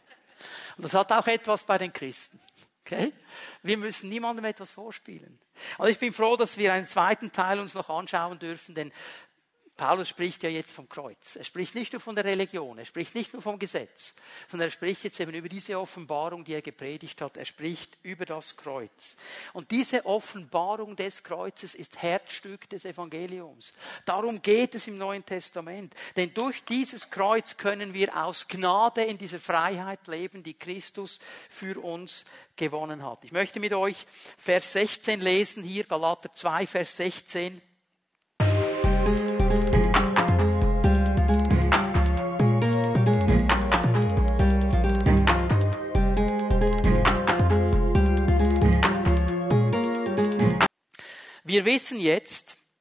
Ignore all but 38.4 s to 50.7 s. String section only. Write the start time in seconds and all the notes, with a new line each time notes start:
39.73 C2 G#2 F3
41.51 C#2 G#2 F3
43.28 C#2 A#2 F3
45.06 C2 G2 D#3
46.84 C2 G#2 F3
48.62 C#2 G#2 F3
50.39 C#2 A#2 F3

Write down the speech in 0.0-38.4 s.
Und das hat auch etwas bei den Christen. Okay? Wir müssen niemandem etwas vorspielen. Also ich bin froh, dass wir einen zweiten Teil uns noch anschauen dürfen, denn Paulus spricht ja jetzt vom Kreuz. Er spricht nicht nur von der Religion, er spricht nicht nur vom Gesetz, sondern er spricht jetzt eben über diese Offenbarung, die er gepredigt hat. Er spricht über das Kreuz. Und diese Offenbarung des Kreuzes ist Herzstück des Evangeliums. Darum geht es im Neuen Testament. Denn durch dieses Kreuz können wir aus Gnade in dieser Freiheit leben, die Christus für uns gewonnen hat. Ich möchte mit euch Vers 16 lesen hier, Galater 2, Vers 16.